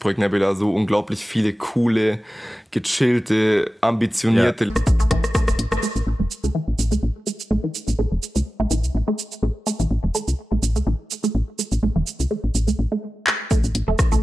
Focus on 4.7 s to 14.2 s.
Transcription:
4.76 A1, cross-stick, cabasa
4.87 A1, kick, cabasa
5.00 C2 A3, cabasa
5.11 A1 E3, kick, cross-stick, closed hi-hat
5.24 cross-stick, cabasa
5.35 A3, kick, cross-stick, cabasa
5.48 E1, cross-stick, cabasa
5.59 A1, closed hi-hat
5.72 G1 A3, cross-stick, cabasa
5.83 A3, cabasa
5.96 A1, cabasa
6.07 A1
6.20 E1 A3
6.31 cabasa
6.44 C2 A3, cabasa
6.55 E3
6.68 A1
6.79 A1, cabasa
6.92 C2 A3, cabasa
7.03 A1
7.27 A3, cabasa
7.40 cabasa
7.51 A1 A3
7.64 E3
7.75 cabasa
7.88 A1, cabasa
7.99 A1 A3
8.12 E1
8.23 cabasa
8.36 C2 A3, cabasa
8.60 A1 A3
8.71 A1 E3, cabasa
8.84 C2, cabasa
8.95 A1
9.08 A3
9.19 cabasa
9.32 cabasa
9.43 A1 A3
9.67 A3, cabasa
9.80 A1 E3, cabasa
9.91 A1
10.04 E1
10.15 A3, cabasa
10.28 C2, cabasa
10.52 A1 A3
10.63 A1, cabasa
10.76 C2 A3, cabasa
10.87 A1 E3
11.11 cabasa
11.24 A3, cabasa
11.35 A1
11.59 A3, cabasa
11.72 A1, cabasa
11.83 A1 A3
11.96 E1 E3
12.07 cabasa
12.20 C2, cabasa
12.31 A3
12.44 A1
12.55 A1, cabasa
12.68 C2 A3, cabasa
12.79 A1
12.92 A3
13.27 clap
13.51 A3, kick, cabasa
13.64 A1, cabasa
13.75 A1, closed hi-hat
13.88 E1 A3
13.99 kick, cross-stick, cabasa
14.12 C2 A3, cabasa

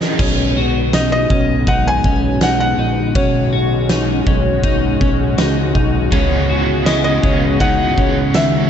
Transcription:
Already playing: E3 F#3 C#4 D#4 E4 G#4 A#4 D#5
0.01 snare
0.19 B1 G#3 B3 C#4 F#4, kick, crash
0.57 F#4
0.93 D#4 D#5, snare, ride, tambourine
1.12 D#5
1.30 B1 C#4, kick
1.67 D#4 F#5, kick, ride
1.88 G#5
2.04 B1 C#4, kick
2.41 D#4 F#5, snare, ride, tambourine
2.60 F#5
2.78 A#1 D#4
3.15 B1 C#4 C#5, kick, ride
3.53 F#4
3.89 D#4, snare, ride, tambourine
4.27 B1 C#4, kick
4.64 D#4, kick, ride
5.00 B1 C#4, kick
5.38 C#2 D#4, snare, ride, tambourine
5.75 B1 D#4, kick
6.11 C#2 C#3 G#3 B3 C#4 E4 G#4 D#5, kick, ride
6.47 B3 E4 F#4 G#4 D#5
6.86 C#3 G#3 B3 E4 G#4 D#5, snare, ride, tambourine
7.04 D#5
7.22 C#2 B3 C#4 E4 G#4 D#5, kick
7.59 B3 D#4 E4 G#4 D#5 F#5, kick, ride
7.96 C#2 B3 C#4 E4 G#4 D#5, kick
8.33 C#3 D#3 G#3 B3 G#4 E5, snare, ride, tambourine

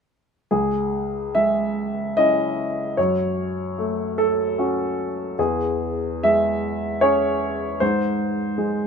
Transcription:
0.51 C#2 G#4
1.35 G#3 E5
2.17 C#4 E4 D#5
2.97 F#2 C#5
3.78 A3
4.18 A4
4.58 C#4 F#4
5.39 E2 G#4
6.23 G#3 E5
7.01 C#4 G#4 C#5
7.80 G#2 C5
8.58 G#3

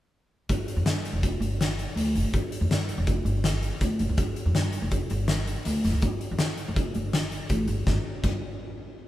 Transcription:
0.49 G1, kick, closed hi-hat
0.68 closed hi-hat
0.76 F2
0.85 G2, snare, closed hi-hat
1.05 closed hi-hat
1.13 F1
1.23 kick, closed hi-hat
1.40 G1, closed hi-hat
1.61 snare, closed hi-hat
1.79 closed hi-hat
1.96 D2, closed hi-hat
2.15 G1, closed hi-hat
2.24 D2
2.33 G1, kick, closed hi-hat
2.52 closed hi-hat
2.61 F2
2.70 G2, snare, closed hi-hat
2.89 closed hi-hat
2.98 F1
3.07 kick, closed hi-hat
3.25 G1, closed hi-hat
3.44 snare, closed hi-hat
3.63 closed hi-hat
3.81 D2, kick, snare, closed hi-hat
3.99 G1, closed hi-hat
4.09 D2
4.17 G1, kick, closed hi-hat
4.36 closed hi-hat
4.45 F2
4.55 G2, snare, closed hi-hat
4.72 closed hi-hat
4.82 F1
4.91 kick, closed hi-hat
5.10 G1, closed hi-hat
5.28 snare, closed hi-hat
5.47 closed hi-hat
5.65 D2, closed hi-hat
5.84 G1, snare, closed hi-hat
5.94 D2
6.02 G1, kick, closed hi-hat
6.21 closed hi-hat
6.31 F2
6.39 G2, snare, closed hi-hat
6.57 closed hi-hat
6.68 F1
6.76 kick, closed hi-hat
6.95 G1, closed hi-hat
7.13 snare, closed hi-hat
7.32 closed hi-hat
7.49 A1, kick, closed hi-hat
7.68 G1, closed hi-hat
7.87 G1, kick, snare
8.24 G1, kick, crash

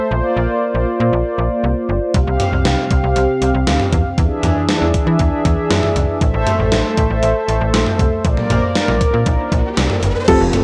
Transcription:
Already playing: C5
0.11 A#1 A#3 F4 D5
0.37 A#1
0.75 A#1
1.00 A#2
1.13 A#1
1.38 A#1
1.64 C2
1.89 G1
2.14 C2 C3 C4 G4 F5, kick, closed hi-hat
2.27 C2
2.40 closed hi-hat, mid tom
2.53 C2
2.65 C2, snare, closed hi-hat
2.91 C2, kick, closed hi-hat
3.03 C2
3.16 C2, closed hi-hat
3.42 C2, closed hi-hat
3.54 C2
3.67 D2, snare, closed hi-hat
3.80 mid tom
3.93 E2, kick, closed hi-hat
4.18 E2 E3 D4 G#4 E5, kick, closed hi-hat
4.43 E2, closed hi-hat, mid tom
4.69 snare, closed hi-hat
4.81 E2
4.94 kick, closed hi-hat
5.07 E3
5.19 E2, kick, closed hi-hat
5.45 E2, kick, closed hi-hat
5.70 F#2, snare, closed hi-hat
5.83 mid tom
5.96 C#2, closed hi-hat
6.21 A1 A3 A4 C5 E5, kick, closed hi-hat
6.34 A1
6.47 closed hi-hat, mid tom
6.59 A1
6.72 A1, snare, closed hi-hat
6.97 A1, kick, closed hi-hat
7.10 A1
7.23 A1, closed hi-hat
7.48 A1, closed hi-hat
7.61 A1
7.74 A#1, snare, closed hi-hat
7.86 mid tom
7.99 C2, kick, closed hi-hat
8.25 A#1 A#3 A#4 D5, kick, closed hi-hat, riser
8.37 mid tom
8.50 A#1, closed hi-hat, mid tom
8.75 snare, closed hi-hat
8.88 A#1, mid tom
9.01 kick, closed hi-hat
9.14 A#2
9.26 A#1, kick, closed hi-hat
9.52 A#1, kick, closed hi-hat
9.77 C2, snare, closed hi-hat
9.90 mid tom
10.03 G1, closed hi-hat
10.28 F1 F3 A3 C4 F4 G4 A4, kick, closed hi-hat, crash, impact
10.41 F1 F3
10.53 A3 C4 F4 A4, closed hi-hat, mid tom

